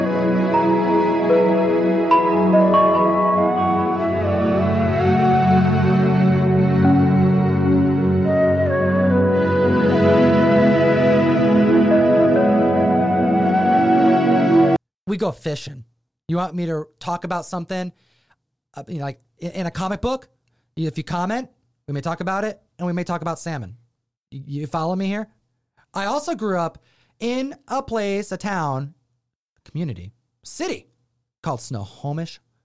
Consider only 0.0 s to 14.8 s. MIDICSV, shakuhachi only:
0, 0, Header, 1, 2, 480
1, 0, Start_track
1, 0, Tempo, 819672
1, 32, Time_signature, 3, 2, 24, 8
1, 8647, End_track
2, 0, Start_track
2, 0, Title_t, "Shakuhachi"
2, 0, Program_c, 0, 77
2, 35, Note_on_c, 0, 71, 83
2, 512, Note_off_c, 0, 71, 0
2, 1512, Note_on_c, 0, 74, 81
2, 1748, Note_on_c, 0, 76, 82
2, 1757, Note_off_c, 0, 74, 0
2, 1980, Note_on_c, 0, 78, 94
2, 1989, Note_off_c, 0, 76, 0
2, 2329, Note_off_c, 0, 78, 0
2, 2333, Note_on_c, 0, 76, 77
2, 2467, Note_on_c, 0, 75, 73
2, 2475, Note_off_c, 0, 76, 0
2, 2487, Note_on_c, 0, 74, 79
2, 2493, Note_off_c, 0, 75, 0
2, 2692, Note_on_c, 0, 76, 82
2, 2701, Note_off_c, 0, 74, 0
2, 2938, Note_on_c, 0, 78, 94
2, 2947, Note_off_c, 0, 76, 0
2, 3405, Note_off_c, 0, 78, 0
2, 4833, Note_on_c, 0, 75, 83
2, 5075, Note_on_c, 0, 74, 72
2, 5083, Note_off_c, 0, 75, 0
2, 5097, Note_on_c, 0, 73, 78
2, 5103, Note_off_c, 0, 74, 0
2, 5313, Note_off_c, 0, 73, 0
2, 5313, Note_on_c, 0, 73, 78
2, 5335, Note_on_c, 0, 71, 84
2, 5341, Note_off_c, 0, 73, 0
2, 5801, Note_on_c, 0, 78, 92
2, 5810, Note_off_c, 0, 71, 0
2, 5825, Note_on_c, 0, 76, 100
2, 5831, Note_off_c, 0, 78, 0
2, 7007, Note_off_c, 0, 76, 0
2, 7236, Note_on_c, 0, 78, 84
2, 8647, Note_off_c, 0, 78, 0
2, 8647, End_track
0, 0, End_of_file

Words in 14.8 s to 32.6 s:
We go fishing. You want me to talk about something, uh, you know, like in, a comic book? If you comment, we may talk about it and we may talk about salmon. You follow me here? I also grew up in a place, a town, a community, city called Snohomish,